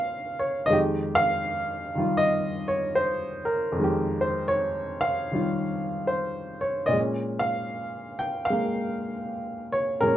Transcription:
0.00 0.67 A#2 medium
0.00 0.69 G#3 soft
0.00 0.71 A#3 soft
0.00 0.72 C#4 medium
0.00 0.72 C5 medium
0.00 0.39 C#5 medium
0.00 0.72 F5 medium
0.39 0.66 C#5 medium
0.66 3.71 F2 medium
0.66 1.94 D#3 medium
0.66 0.78 D#5 loud
0.70 3.77 G#3 medium
0.70 3.78 G4 medium
1.15 2.16 F5 loud
1.95 3.75 D#3 soft
1.95 3.78 G3 soft
1.95 3.78 F4 soft
2.17 2.67 D#5 loud
2.68 2.98 C#5 medium
2.95 3.51 C5 medium
3.45 4.21 A#4 medium
3.72 6.92 F2 medium
3.76 5.30 D#3 medium
3.76 6.91 G#3 soft
3.84 6.98 G4 medium
4.21 4.28 C5 medium
4.48 5.00 C#5 medium
5.01 6.06 F5 medium
5.31 6.93 D#3 soft
5.31 6.94 G3 soft
5.31 6.94 F4 soft
6.07 6.60 C5 medium
6.61 6.85 C#5 medium
6.86 10.00 A#2 soft
6.86 6.93 D5 medium
6.86 6.99 D#5 medium
6.93 8.49 G#3 soft
7.00 10.05 C#4 soft
7.39 8.18 F5 medium
8.19 8.26 G5 medium
8.45 9.72 F5 medium
8.50 10.02 G#3 soft
8.50 10.06 A#3 soft
9.72 10.03 C#5 medium
10.01 10.17 A#2 soft
10.01 10.17 G#3 soft
10.01 10.17 A#4 medium
10.07 10.17 C#4 medium

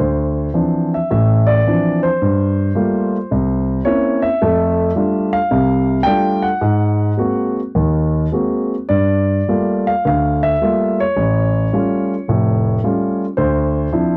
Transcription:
0.00 0.47 D2 medium
0.00 0.90 C5 medium
0.54 0.95 E3 soft
0.54 0.95 F3 soft
0.54 0.95 C4 soft
0.54 0.96 D4 soft
0.94 1.10 E5 medium
1.11 1.59 A1 medium
1.11 1.59 A2 medium
1.11 1.47 E5 medium
1.47 1.99 D5 medium
1.67 2.06 E3 soft
1.67 2.06 F3 soft
1.67 2.07 C4 soft
1.67 2.07 D4 soft
2.03 3.81 C5 medium
2.22 2.69 G2 medium
2.75 3.15 G3 soft
2.75 3.15 A3 soft
2.75 3.16 A#3 soft
2.75 3.16 F4 medium
3.31 3.79 C2 medium
3.85 4.25 A#3 soft
3.85 4.25 C4 soft
3.85 4.26 C#4 soft
3.85 4.26 E4 medium
3.85 4.21 C#5 medium
4.22 5.29 E5 medium
4.42 4.90 F2 medium
4.42 4.89 A3 medium
4.95 5.35 G3 soft
4.95 5.36 A3 soft
4.95 5.36 D4 soft
4.95 5.36 F4 soft
5.33 6.08 F5 medium
5.51 5.99 C2 medium
5.51 5.99 C3 medium
6.03 6.46 G3 medium
6.03 6.47 A3 soft
6.03 6.47 D4 soft
6.03 6.47 F4 medium
6.03 6.45 G5 medium
6.42 7.52 F#5 medium
6.61 7.11 G#2 medium
7.17 7.59 G#3 soft
7.17 7.59 A#3 soft
7.17 7.59 C4 soft
7.17 7.59 F#4 medium
7.75 8.25 D#2 medium
7.75 8.25 D#3 medium
8.32 8.73 G#3 soft
8.32 8.74 A#3 soft
8.32 8.74 C4 soft
8.32 8.74 F#4 soft
8.89 9.39 G2 medium
8.89 9.89 D5 medium
9.48 9.89 G3 soft
9.48 9.89 A3 soft
9.48 9.89 A#3 soft
9.48 9.89 F4 medium
9.87 10.03 F5 medium
10.05 10.54 D2 medium
10.05 10.54 D3 medium
10.05 10.45 F5 medium
10.43 11.00 E5 medium
10.61 11.01 G3 soft
10.61 11.01 A3 soft
10.61 11.01 A#3 soft
10.61 11.02 F4 soft
11.00 13.19 C#5 medium
11.17 11.65 A1 medium
11.73 12.13 G3 soft
11.73 12.13 A3 soft
11.73 12.13 C#4 soft
11.73 12.13 F4 soft
12.28 12.77 F1 medium
12.28 12.77 A2 medium
12.84 13.24 G3 soft
12.84 13.24 A3 soft
12.84 13.24 C#4 soft
12.84 13.24 F4 medium
13.37 13.86 D2 medium
13.37 14.17 C5 medium
13.93 14.17 F3 soft
13.93 14.17 C4 soft
13.93 14.17 D4 soft
13.93 14.17 E4 medium

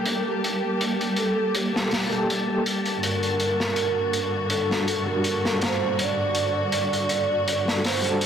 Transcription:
0.00 2.99 G3 medium
0.00 2.99 A#3 medium
0.00 8.26 A#3 medium
0.00 2.99 G4 medium
0.00 1.20 A#4 loud
0.00 8.26 A5 medium
0.05 closed hi-hat medium
0.44 closed hi-hat medium
0.81 closed hi-hat medium
1.01 closed hi-hat soft
1.16 1.55 A4 loud
1.16 closed hi-hat medium
1.55 2.25 G4 medium
1.55 closed hi-hat medium
1.73 1.88 A#3 medium
1.73 1.88 G4 medium
1.73 1.89 A4 medium
1.73 snare soft
1.91 snare medium
1.91 open hi-hat medium
2.10 2.43 A#3 medium
2.10 2.44 G4 medium
2.10 2.45 A4 medium
2.10 closed hi-hat soft
2.30 closed hi-hat medium
2.47 2.62 A#3 medium
2.47 2.62 G4 medium
2.47 2.63 A4 medium
2.66 closed hi-hat medium
2.86 closed hi-hat soft
3.03 8.26 G2 medium
3.03 8.26 D3 medium
3.03 8.26 F#4 medium
3.03 4.47 A#4 loud
3.03 closed hi-hat medium
3.23 closed hi-hat soft
3.40 closed hi-hat medium
3.60 snare soft
3.76 closed hi-hat medium
4.13 closed hi-hat medium
4.50 5.05 A4 medium
4.50 closed hi-hat medium
4.70 4.84 G3 medium
4.70 4.85 D4 medium
4.70 4.85 F#4 medium
4.70 4.86 A4 medium
4.70 snare soft
4.88 closed hi-hat medium
5.06 5.40 G3 medium
5.06 5.40 D4 medium
5.06 5.41 F#4 medium
5.06 5.59 A#4 medium
5.24 closed hi-hat medium
5.43 5.58 G3 medium
5.43 5.59 D4 medium
5.43 5.59 F#4 medium
5.43 5.60 A4 medium
5.43 snare soft
5.61 6.03 C5 loud
5.61 snare loud
5.61 closed hi-hat medium
5.99 7.85 D5 loud
5.99 closed hi-hat medium
6.35 closed hi-hat medium
6.72 closed hi-hat medium
6.93 closed hi-hat soft
7.09 closed hi-hat medium
7.48 closed hi-hat medium
7.65 7.80 G3 medium
7.65 7.81 D4 medium
7.65 7.81 F#4 medium
7.65 7.82 A4 medium
7.65 snare soft
7.84 8.26 C5 medium
7.84 snare soft
7.84 open hi-hat medium
8.02 8.26 G3 medium
8.02 8.26 D4 medium
8.02 8.26 F#4 medium
8.02 8.26 A4 medium
8.02 closed hi-hat soft
8.21 closed hi-hat medium

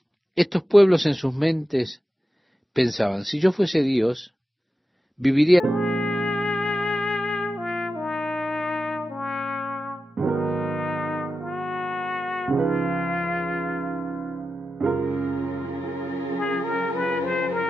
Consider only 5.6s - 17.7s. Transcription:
5.63 10.23 A#2 soft
5.63 10.23 F3 soft
5.63 10.23 G#3 soft
5.63 10.23 C#4 soft
5.63 10.23 C5 soft
5.67 7.59 G#4 medium
7.58 7.97 F4 medium
7.96 9.09 D#4 medium
9.10 10.02 C#4 medium
10.17 12.50 G#2 soft
10.17 12.51 D#3 soft
10.22 12.53 F#3 soft
10.22 12.55 B3 soft
10.22 11.36 D#4 medium
10.28 12.56 A#4 soft
11.42 12.60 F#4 medium
12.47 14.82 C#2 soft
12.47 14.80 C#3 soft
12.53 14.84 F3 soft
12.53 14.86 D#4 soft
12.59 14.48 F4 medium
12.59 14.87 B4 soft
14.80 17.69 F#2 soft
14.80 17.69 C#3 soft
14.80 17.69 F#3 medium
14.80 17.69 G#3 soft
14.80 17.69 C#4 medium
14.80 17.69 F4 medium
14.80 17.69 F4 soft
14.80 17.69 G#4 medium
14.80 17.69 A#4 medium
14.86 17.69 A#4 soft
16.38 16.65 G#4 medium
16.64 16.97 A#4 medium
16.95 17.25 B4 medium
17.24 17.54 C5 medium
17.52 17.69 A#4 medium

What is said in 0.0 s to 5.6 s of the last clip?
estos pueblos en sus mentes pensaban, si yo fuese Dios, viviría